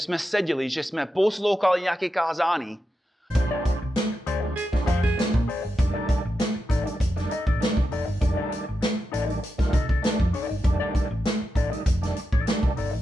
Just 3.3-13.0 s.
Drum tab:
HH |x-x-x-x-x-x-x-o-|x-x-x-xxxxx-x-o-|x-x-x-xxxxx-x-o-|x-x-x-xxxxx-x-o-|
SD |----o----o-oo---|----o----o--o---|----o----o--o---|----o----o--o---|
BD |o-o------ooo-o--|o-o---o-o--o-o--|o--------ooo-o--|o-o---o-o--o-o--|